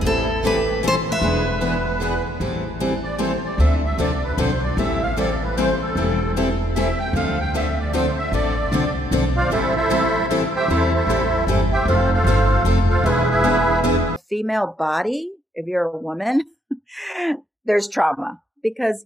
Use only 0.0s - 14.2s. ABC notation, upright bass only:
X:1
M:3/4
L:1/8
Q:"Swing" 1/4=152
K:Am
V:1 name="Upright bass" clef=bass
A,,,6 | E,,,6 | A,,,6 | D,,2 C,,2 B,,,2 |
A,,,6 | E,,,6 | D,,6 | A,,,2 C,,2 B,,,2 |
A,,,6 | E,,2 A,,,2 G,,,2 | F,,,2 G,,,2 F,,,2 | E,,,6 |]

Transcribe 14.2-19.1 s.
female body, if you're a woman, there's trauma because,